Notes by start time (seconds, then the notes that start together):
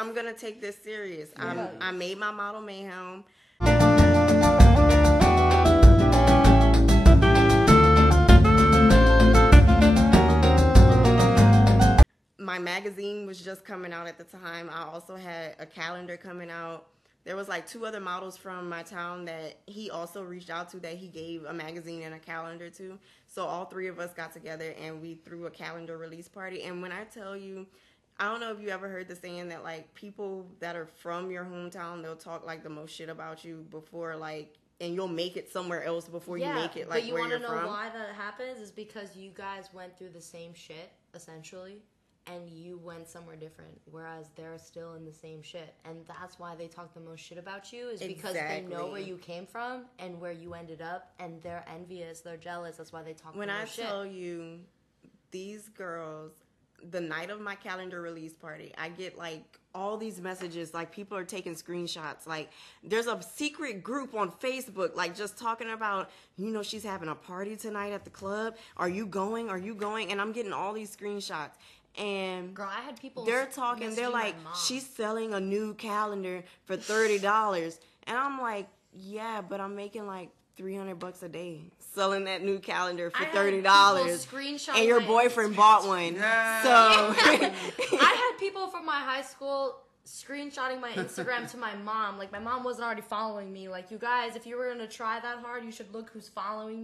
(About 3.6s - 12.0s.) Already playing: A#1 F2
3.65 F3 A3 D4 A#4 D5 F5 A5, pandeiro, shaker
3.79 F3 A3 D4 D5 F5 A5, pandeiro, shaker
3.97 F2 A#2 A#4 D5 F5 A5, pandeiro, shaker, surdo
4.13 D5 F5 A5, pandeiro, shaker
4.27 F3 A3 D4, muted cavaquinho stroke, pandeiro, shaker
4.41 D5 F5 A5, pandeiro, shaker, surdo
4.59 D2 F2 A#3, pandeiro, shaker, surdo
4.75 F3 A3 D4 D5 F5 A5, pandeiro, shaker, surdo
4.89 A#4 D5 F5 A5, pandeiro, shaker
5.03 D5 F5 A5, pandeiro, shaker, surdo
5.20 E2 E3 B3 D4 F#4 G4 B4 E5, pandeiro, shaker, surdo
5.37 G4 B4 E5, pandeiro, shaker
5.50 D4 G4 B4 E5, pandeiro
5.65 B3 D4 E4 G4, muted cavaquinho stroke, pandeiro, shaker, surdo
5.82 A#1, pandeiro, shaker, surdo
5.98 B3 D4 G4 B4 E5, pandeiro, shaker
6.12 C#4 D4 G4 B4 E5, pandeiro, shaker
6.26 G3 C#4 E4 G4 B4 E5, pandeiro, shaker
6.44 A1 A2 G4 A4 C#5 E5, pandeiro, shaker, surdo
6.60 A4 C#5 E5, pandeiro, shaker
6.74 muted cavaquinho stroke, pandeiro
6.88 G3 C#4 E4 A4 C#5 E5, pandeiro, shaker, surdo
7.06 A1 E3 E4, pandeiro, shaker, surdo
7.21 G3 C#4 E4 G4 A4 C#5 E5, pandeiro, shaker, surdo
7.35 G4 A4 C#5 E5, pandeiro
7.49 A4 C#5 E5, pandeiro, shaker, surdo
7.67 D2 D3 A3 C4 D4 F4 A4 C5 F5, pandeiro, shaker, surdo
7.83 A4 C5 F5, pandeiro, shaker
7.96 A3 C4 D4 F4 A4 C5 F5, pandeiro
8.11 F4, muted cavaquinho stroke, pandeiro, shaker, surdo
8.28 D2 A2 A3 C4 F4, pandeiro, shaker, surdo
8.45 A4 C5 F5, pandeiro, shaker
8.58 A3 C4 D4 F4 A4 C5 F5, pandeiro, shaker
8.72 A3 C4 F4 A4 C5 F5, pandeiro, shaker
8.90 A1 D3 D4 A4 C5 F5, pandeiro, shaker, surdo
9.06 A4 C5 F5, pandeiro, shaker
9.19 A3 C4 F4, muted cavaquinho stroke, pandeiro
9.33 A4 C5 F5, pandeiro, shaker, surdo
9.51 D2 A2 D4, pandeiro, shaker, surdo
9.67 A3 C4 F4 A4 C5 F5, pandeiro, shaker, surdo
9.81 D4 A4 C5 F5, pandeiro, shaker
9.95 C#4 A4 C5 F5, pandeiro, shaker, surdo
10.12 D#2 D#3 A#3 C#4 F#4 A#4 C#5 D#5, pandeiro, shaker, surdo
10.28 A#4 C#5 D#5, pandeiro, shaker
10.42 A#3 C4 C#4 F#4 A#4 C#5 D#5, pandeiro
10.57 muted cavaquinho stroke, pandeiro, shaker, surdo
10.75 A#1 A#2 A#3 C#4 F#4, pandeiro, shaker, surdo
10.89 A#4 C#5 D#5, pandeiro, shaker
11.03 A#3 C#4 F#4 A#4 C#5 D#5, pandeiro, shaker
11.18 F#3 A#3 C4 A#4 C#5 D#5, pandeiro, shaker
11.35 G#1 G#2 D#4 G#4 C5 F#5, pandeiro, shaker, surdo
11.52 G#4 C5 F#5, pandeiro, shaker
11.66 F#3 A#3 C4, muted cavaquinho stroke, pandeiro
11.80 G#4 C5 F#5, pandeiro, shaker, surdo
11.98 F1 D#3 D4, pandeiro, tamborim, shaker, surdo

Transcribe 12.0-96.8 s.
My magazine was just coming out at the time. I also had a calendar coming out. There was like two other models from my town that he also reached out to that he gave a magazine and a calendar to. So all three of us got together and we threw a calendar release party. And when I tell you, I don't know if you ever heard the saying that like people that are from your hometown, they'll talk like the most shit about you before like and you'll make it somewhere else before you make it like but you wanna you're know from. why that happens is because you guys went through the same shit essentially and you went somewhere different whereas they're still in the same shit. And that's why they talk the most shit about you is because they know where you came from and where you ended up and they're envious they're jealous that's why they talk When the I shit. tell you, these girls, the night of my calendar release party, I get like all these messages. Like people are taking screenshots. Like there's a secret group on Facebook, like just talking about, you know, she's having a party tonight at the club. Are you going? Are you going? And I'm getting all these screenshots. And girl i had people they're talking they're like she's selling a new calendar for $30 and i'm like yeah but i'm making like 300 bucks a day selling that new calendar for I $30 people and your boyfriend bought one so I had people from my high school screenshotting my Instagram to my mom. Like my mom wasn't already following me. Like you guys, if you were gonna try that hard, you should look who's following